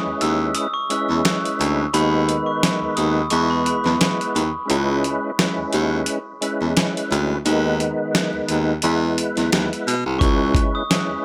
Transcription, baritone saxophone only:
0.06 D#2
0.22 D#2
1.09 E2
1.59 D2
1.94 D#2
2.82 D#2
2.97 D#2
3.32 E2
3.85 E2
4.35 D#2
4.70 C#2
5.58 D#2
5.73 D#2
6.61 E2
7.11 D2
7.46 D#2
8.34 D#2
8.49 D#2
8.84 E2
9.37 E2
9.53 D#2
9.87 B2
10.06 C2
10.21 C#2
11.09 D#2

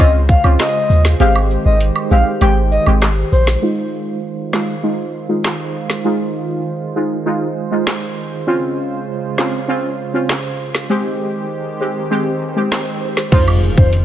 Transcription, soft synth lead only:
0.00 D#5
0.29 F5
0.59 D#5
1.20 F5
1.66 D#5
2.11 F5
2.41 G5
2.71 D#5
3.32 C5
13.32 C5
13.78 C5

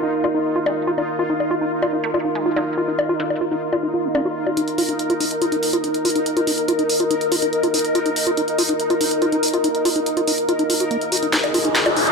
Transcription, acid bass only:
0.03 D#4
0.24 F4
0.35 D#4
0.56 F4
0.66 D#4
0.87 F4
0.98 D#4
1.19 F4
1.30 D#4
1.51 F4
1.61 D#4
1.82 F4
1.93 D#4
2.14 F4
2.25 D#4
2.46 F4
2.56 D#4
2.77 F4
2.88 D#4
3.09 F4
3.20 D#4
3.41 F4
3.51 D#4
3.73 F4
3.83 D#4
3.94 F4
4.04 A#3
4.15 C#4
4.25 F#4
4.46 F#4
4.57 D#4
4.78 F4
4.89 D#4
5.10 F4
5.20 D#4
5.42 F4
5.52 D#4
5.73 F4
5.84 D#4
6.05 F4
6.16 D#4
6.37 F4
6.47 D#4
6.68 F4
6.79 D#4
7.00 F4
7.11 D#4
7.32 F4
7.42 D#4
7.63 F4
7.74 D#4
7.95 F4
8.06 D#4
8.27 F4
8.37 D#4
8.58 F4
8.69 D#4
8.90 F4
9.01 D#4
9.22 F4
9.32 D#4
9.54 F4
9.64 D#4
9.85 F4
9.96 D#4
10.17 F4
10.28 D#4
10.49 F4
10.59 D#4
10.70 F4
10.80 F#4
10.91 A#3
11.12 F#4
11.23 D#4
11.33 D#4
11.54 F4
11.65 D#4
11.86 F4
11.96 D#4

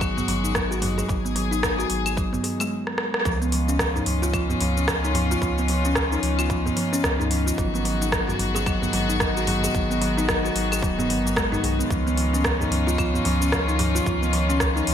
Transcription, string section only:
Already playing: D#3 G#3 B3 F#4
1.09 G#4
3.26 D#3 B3 C#4 F4
7.57 G#3 B3 F#4
11.90 C#4 F4

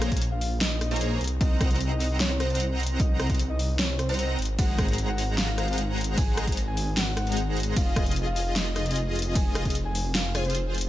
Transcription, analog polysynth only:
0.12 A#3 G#4 C5 C#5 A#5
0.91 A#3 G#4 C5 C#5 A#5
1.41 C4 C5 D#5 F#5 A#5
1.71 C4 C5 D#5 F#5 A#5
2.50 C4 C5 D#5 F#5 A#5
3.30 C4 C5 D#5 F#5 A#5
4.09 C4 C5 D#5 F#5 A#5
4.59 G#3 G#4 C5 F#5 A#5
4.89 G#3 G#4 C5 F#5 A#5
5.68 G#3 G#4 C5 F#5 A#5
6.47 G#3 G#4 C5 F#5 A#5
7.27 G#3 G#4 C5 F#5 A#5
7.76 F4 G#4 D#5
8.06 F4 G#4 D#5
8.86 F4 G#4 D#5
9.65 F4 G#4 D#5
10.35 F4 G#4 G#5
10.45 F4 G#4 C5

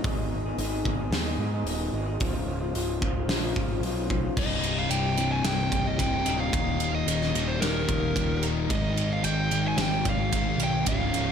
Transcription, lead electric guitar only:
4.39 D#5
4.79 F5
4.91 G5
5.32 G#5
5.46 G5
5.87 D#5
5.99 G5
6.40 F5
6.95 D#5
7.48 C5
7.60 A#4
8.71 D#5
9.13 F5
9.24 G5
9.68 G#5
9.81 G5
10.09 F5
10.64 G5
10.88 F5

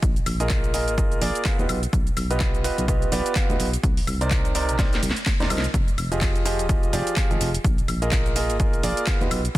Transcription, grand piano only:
0.40 A#3 F4 G#4 A#4 D#5
0.74 A#3 F4 G#4 A#4 D#5
0.98 A#3 F4 G#4 A#4 D#5
1.22 A#3 F4 G#4 A#4 D5
1.45 B3 F4
1.59 B3 F4 G4 B4 D#5
2.31 B3 F4 G4 B4 D#5
2.64 B3 F4 G4 B4 D#5
2.88 B3 F4 G4 B4 D#5
3.12 B3 F4 G4 B4 D5
3.50 B3 F4 G4 B4 D#5
4.21 C3 D#4 A#4 C5 D5
4.55 C3 D#4 A#4 C5 D5
4.79 C3 D#4 A#4 C5 D5
5.40 C3 D#4 A#4 C5 D5
5.50 F3 D#4 A#4 C5 D#5
6.12 F3 F4 G4 G#4 D#5
6.45 F3 F4 G4 G#4 D#5
6.69 F3 F4 G4 G#4 D#5
6.93 F3 F4 G4 G#4 D5
7.30 F3 F4 G4 G#4 D#5
8.02 A#3 F4 G#4 A#4 D#5
8.36 A#3 F4 G#4 A#4 D#5
8.60 A#3 F4 G#4 A#4 D#5
8.84 A#3 F4 G#4 A#4 D5
9.07 F4
9.21 B3 F4 G4 B4 D#5

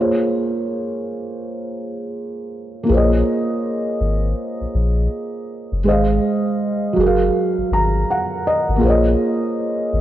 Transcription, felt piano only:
Already playing: A#3 F4 G#4 C5
0.01 C#5
2.83 A#3 F4
2.89 G#4 C5
2.94 C#5 D#5
5.84 G#3 G#4 C5
5.89 D#5 F5
6.93 F#3 F#4
7.00 G#4 A#4
7.07 F5
7.73 A#5
8.11 F#5
8.47 D#5
8.76 A#3 F4
8.81 G#4 C5
8.87 C#5 D#5

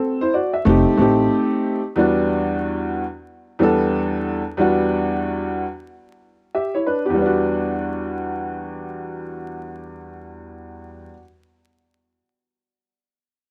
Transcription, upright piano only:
Already playing: C4 A4
0.21 E4 C5
0.34 F#4 D5
0.53 E5
0.65 A3 C4 D#4 G4
0.97 A3 C4 D#4 G4
1.96 E2 G3 B3 D4 F#4
3.59 E2 G3 B3 D4 A4
4.57 E2 G3 B3 D4 F#4
6.55 G4 E5
6.74 E4 C#5
6.86 D4 B4
7.06 B3 G4
7.10 E2
7.14 G3 B3
7.22 D4
7.26 F#4

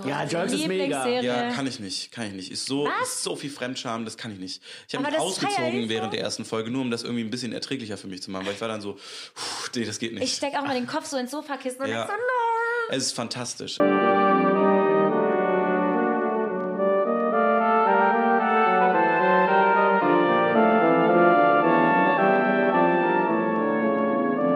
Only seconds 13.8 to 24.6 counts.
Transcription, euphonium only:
Already playing: D3
14.01 G3
15.09 A3
15.37 F#3
15.66 F#3
15.94 A#3
16.21 A3
16.50 F#3
16.77 G3
17.05 A#3
17.32 A3
17.86 G3
18.12 A#3
18.39 A3
18.65 F#3
18.93 E3
19.20 F#3
19.47 G3
19.74 G3
20.01 F3
20.54 A3
20.81 E3
21.08 F3
21.36 D3
21.63 E3
22.04 F#3
22.17 G3
22.45 G3
22.73 F3
23.27 E3
23.55 D3
23.82 C#3
24.37 D3

